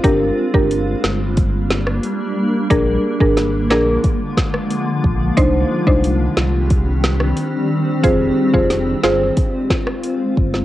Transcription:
<<
  \new Staff \with { instrumentName = "Synth pluck" } { \time 4/4 \key c \minor \tempo 4 = 90 <d' g' bes'>16 r8 <d' g' bes'>16 r2. | <d' aes' bes'>16 r8 <d' aes' bes'>16 r8 <d' aes' bes'>16 r2 r16 | <d' ees' c''>16 r8 <d' ees' c''>16 r2. | <f' aes' c''>16 r8 <f' aes' c''>16 r8 <f' aes' c''>16 r2 r16 | }
  \new Staff \with { instrumentName = "Ambient pad" } { \time 4/4 \key c \minor << { <g d'>1 | <d f aes f'>1 | <ees g c' g'>1 | <aes f'>1 | } \\ { bes1~ | bes1 | d'1 | r1 | } >> }
  \new Staff \with { instrumentName = "Sub bass" } { \clef bass \time 4/4 \key c \minor g,,8 r16 g,,8. g,,4. r4 | bes,,8 r16 aes,,8. bes,,8 r4. bes,,8 | c,8 r16 c,8. c,4. r4 | f,,8 r16 f,,8. g,,8 r4. g,,8 | }
  \new DrumStaff \with { instrumentName = "Drums" } \drummode { \time 4/4 <hh bd>8. bd16 hh8 sn8 <hh bd>8 sn16 ss16 hh4 | <hh bd>8. bd16 <hh sn>8 sn8 <hh bd>8 <bd sn>16 ss16 hh8 bd8 | <hh bd>8. bd16 hh8 sn8 <hh bd>8 sn16 ss16 hh4 | <hh bd>8. bd16 <hh sn>8 sn8 <hh bd>8 <bd sn>16 ss16 hh8 bd16 sn16 | }
>>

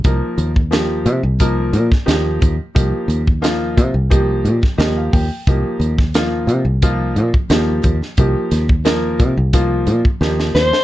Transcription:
<<
  \new Staff \with { instrumentName = "Soprano saxophone" } { \time 4/4 \key c \minor \tempo 4 = 88 r1 | r1 | r1 | r2. r8 c''8 | }
  \new Staff \with { instrumentName = "Grand piano" } { \time 4/4 \key c \minor << { r1 | r2. ees''16 f''16 g''8 | r1 | r1 | } \\ { <f bes ees' bes'>8 r8 <f bes ees' g'>8 r8 <f bes ees' bes'>8 r8 <f bes ees' g'>8 r8 | <f bes ees' g'>8 r8 <f bes ees' f'>8 r8 <f bes ees' g'>8 r8 <f bes ees' g'>8 r8 | <f bes ees' g'>8 r8 <f bes ees' f'>8 r8 <f bes ees' f'>8 r8 <f bes ees' g'>8 r8 | <f bes ees' g'>8 r8 <f bes ees' bes'>8 r8 <f bes ees' f'>8 r8 <f bes ees' g'>8 r8 | } >> }
  \new Staff \with { instrumentName = "Fingered electric bass" } { \clef bass \time 4/4 \key c \minor c,16 r16 ees,4 c16 c,8. bes,16 r16 ees,8 ees,16 r16 | c,16 r16 ees,4 c16 c,8. bes,16 r16 ees,8 ees,16 r16 | c,16 r16 ees,4 c16 c,8. bes,16 r16 ees,8 ees,16 r16 | c,16 r16 ees,4 c16 c,8. bes,16 r16 ees,8 ees,16 r16 | }
  \new DrumStaff \with { instrumentName = "Drums" } \drummode { \time 4/4 <hh bd>8 hh16 bd16 <hh sn>8 hh8 <hh bd>8 hh16 <bd sn>16 <hh sn>8 <hh bd>8 | <hh bd>8 hh16 bd16 <hh sn>8 <hh bd>8 <hh bd>8 hh16 <bd sn>16 <hh sn>8 <hho bd>8 | <hh bd>8 hh16 <bd sn>16 <hh sn>8 hh8 <hh bd>8 hh16 bd16 <hh sn>8 <hh bd>16 sn16 | <hh bd>8 <hh sn>16 bd16 <hh sn>8 <hh bd>8 <hh bd>8 hh16 bd16 sn16 sn16 sn16 sn16 | }
>>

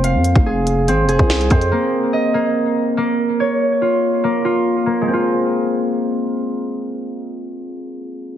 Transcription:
<<
  \new Staff \with { instrumentName = "Harp" } { \time 4/4 \key f \minor \tempo 4 = 143 <c' f''>4 aes'4 c'8 aes'4 c'8 | bes4 ees''8 bes4. bes4 | des''4 f'4 bes8 f'4 bes8 | <aes c' f'>1~ |
<aes c' f'>1 | }
  \new Staff \with { instrumentName = "808-style bass" } { \clef bass \time 4/4 \key f \minor f,,16 f,8 f,,4~ f,,16 aes,,16. f,,16. c,8. f,8 | r1 | r1 | r1 |
r1 | }
  \new DrumStaff \with { instrumentName = "Drums" } \drummode { \time 4/4 hh8 hh16 bd16 r8 hh8 hh8 hh16 bd16 sn16 hh16 <hh bd>16 hh16 | r4 r4 r4 r4 | r4 r4 r4 r4 | r4 r4 r4 r4 |
r4 r4 r4 r4 | }
>>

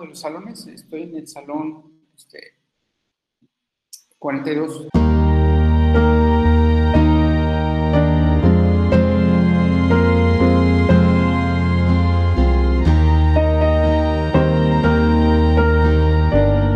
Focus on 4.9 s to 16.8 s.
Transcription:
<<
  \new Staff \with { instrumentName = "String section" } { \time 4/4 \key ees \major \tempo 4 = 61 <bes' g'' bes''>2.~ <bes' g'' bes''>8 <aes' f'' c'''>8~ | <aes' f'' c'''>1 | <bes' g'' bes''>1 | }
  \new Staff \with { instrumentName = "Grand piano" } { \time 4/4 \key ees \major r4 <bes bes'>4 <ees' ees''>4 <d' d''>4 | <c' c''>4 <bes bes'>4 <c' c''>4. r8 | r8 <ees' ees''>16 <ees' ees''>8. <c' c''>8 <bes bes'>8. <bes bes'>8. <d' d''>8 | }
  \new Staff \with { instrumentName = "Grand piano" } { \clef bass \time 4/4 \key ees \major <ees g bes>2.~ <ees g bes>8 <f aes c'>8~ | <f aes c'>4. <f aes c'>8 r2 | r4. <ees g bes>8 r2 | }
  \new Staff \with { instrumentName = "Steel-string acoustic guitar" } { \time 4/4 \key ees \major <ees bes ees' g'>4 <ees bes ees' g'>4 <ees bes ees' g'>4 <ees bes ees' g'>8 <f aes c' f'>8 | <f, c f aes c' f'>4 <f aes c' f'>4 <f, c f aes c' f'>4 <f aes c' f'>8 <f aes c' f'>8 | <ees bes ees' g'>4 <ees bes ees' g'>8 <bes ees' g'>8 <ees bes ees' g'>4 <ees bes ees' g'>8 <bes ees' g'>8 | }
  \new Staff \with { instrumentName = "Analog synth bass" } { \clef bass \time 4/4 \key ees \major ees,4. ees,8 ees,4. f,8 | f,4. f,8 f,4. c,8 | ees,4. ees,8 ees,4. g,,8 | }
>>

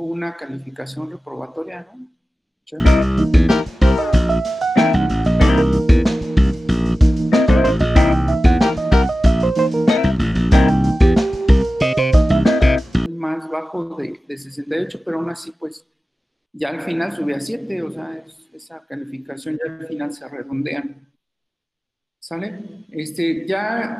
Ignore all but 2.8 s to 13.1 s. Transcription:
<<
  \new Staff \with { instrumentName = "Reed electric piano" } { \time 4/4 \key c \mixolydian \tempo 4 = 94 e''8. r8. c''16 dis''8 e''8 fis''16 g''16 fis''8 dis''16~ | dis''16 bes'2~ bes'8 r16 dis''16 c''16 c''16 dis''16 | g''8 e''16 fis''16 g''16 dis''16 fis''16 dis''16 e''16 c''16 c''16 bes'8 r8. | g''8. g'8. bes'8 dis''16 c''16 dis''16 e''16 dis''8 r8 | }
  \new Staff \with { instrumentName = "Reed electric piano" } { \time 4/4 \key c \mixolydian r8 <e bes dis'>8 r2 <e bes dis'>8 r8 | <e bes dis'>2~ <e bes dis'>8 <e bes dis'>8 r4 | <e bes dis'>4. r4 <e bes dis'>8 r4 | <e bes dis'>8 r2 <e bes dis'>8 r4 | }
  \new Staff \with { instrumentName = "Clean electric guitar" } { \time 4/4 \key c \mixolydian <c' e' bes' dis''>16 r2 r8. <c' e' bes' e''>16 r8. | <c' e' bes' dis''>16 r2 r8. <c' e' bes' dis''>16 <c' e' bes' dis''>16 r8 | <c' e' bes' dis''>16 r2 r8. <c' e' bes' e''>16 r8. | <c' e' bes' dis''>16 r2 r8. <c' e' bes' dis''>16 <c' e' bes' dis''>16 r8 | }
  \new Staff \with { instrumentName = "Horn section" } { \time 4/4 \key c \mixolydian r4 <e' g' bes'>16 r16 <e' g' bes'>8. r4. r16 | r1 | r4 <e' g' bes'>16 r16 <e' g' bes'>16 r2 r16 | r1 | }
  \new Staff \with { instrumentName = "Slap bass" } { \clef bass \time 4/4 \key c \mixolydian c,8. e,16 r8 c,16 r16 bes,,8 r8. c,16 a,,16 bes,,16 | c,8. e,16 r8 c,16 r16 bes,,8 r8. c,16 a,,16 bes,,16 | c,8. e,16 r8 c,16 r16 bes,,8 r8. c,16 a,,16 bes,,16 | c,8. e,16 r8 c,16 r16 c16 c16 r16 c,16 r16 c16 r16 bes,,16 | }
  \new DrumStaff \with { instrumentName = "Drums" } \drummode { \time 4/4 <hh bd>16 hh16 hh16 <hh bd>16 sn16 hh16 <hho bd>16 hh16 <hh bd>16 hh16 <hh sn>16 hh16 sn16 hh16 hh16 <hh sn>16 | <hh bd>16 hh16 hh16 <hh bd>16 sn16 hh16 <hho bd>16 hh16 hh16 hh16 <hh bd sn>16 hh16 sn16 <hh bd>16 hh16 hh16 | <hh bd>16 hh16 hh16 <hh bd>16 sn16 hh16 <hho bd>16 hh16 <hh bd>16 hh16 <hh sn>16 hh16 sn16 hh16 hh16 <hh sn>16 | <hh bd>16 hh16 hh16 <hh bd>16 sn16 hh16 <hho bd>16 hh16 hh16 hh16 <hh bd sn>16 hh16 sn16 <hh bd>16 hh16 <hh sn>16 | }
>>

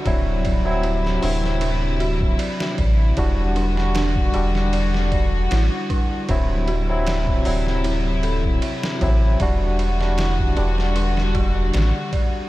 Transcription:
<<
  \new Staff \with { instrumentName = "Synth bell" } { \time 4/4 \key e \minor \tempo 4 = 77 d''8 d''8 e'8 d'8 d'8 fis'8 d''8 d''8 | e'8 d'8 d'8 fis'8 d''8 d''8 e'8 d'8 | d'8 fis'8 d''8 d''8 e'8 a'8 e''8 e'8 | d''8 d''8 e'8 d'8 d'8 fis'8 d''8 d''8 | }
  \new Staff \with { instrumentName = "Tine electric piano" } { \time 4/4 \key e \minor <fis c' e'>8. <fis c' e'>8. <fis c' e'>2~ <fis c' e'>8 | <g d' fis'>8. <g d' fis'>8. <g d' g'>16 r2 r16 | <fis c' e'>8. <fis c' e'>8. <fis c' e'>2 <fis c' e'>8 | <g d' fis'>8. <g d' fis'>8. <g d' g'>16 r2 r16 | }
  \new Staff \with { instrumentName = "String section" } { \clef bass \time 4/4 \key e \minor <c fis e'>1 | <d g fis'>1 | <c fis e'>1 | <d g fis'>1 | }
  \new Staff \with { instrumentName = "Sub bass" } { \clef bass \time 4/4 \key e \minor d,,4. d,,4. r8 a,,8 | e,,4. e,,4. a,,8 r8 | d,,4. d,,4. r8 a,,8 | e,,4. e,,4. a,,8 r8 | }
  \new DrumStaff \with { instrumentName = "Drums" } \drummode { \time 4/4 <bd cymr>8 <bd cymr>8 cymr16 sn16 hho16 sn16 cymr8 cymr16 bd16 cymr16 sn16 <bd cymr>8 | <bd cymr>8 cymr16 sn16 <cymr sn>16 bd16 cymr16 sn16 cymr16 sn16 <bd cymr>8 <cymr sn>8 <bd cymr>8 | <bd cymr>8 cymr8 <cymr sn>16 bd16 hho16 sn16 cymr8 cymr16 bd16 cymr16 sn16 <bd cymr>8 | <bd cymr>8 cymr16 sn16 <cymr sn>16 bd16 cymr16 sn16 cymr16 sn16 <bd cymr>8 <cymr sn>8 <bd cymr>8 | }
>>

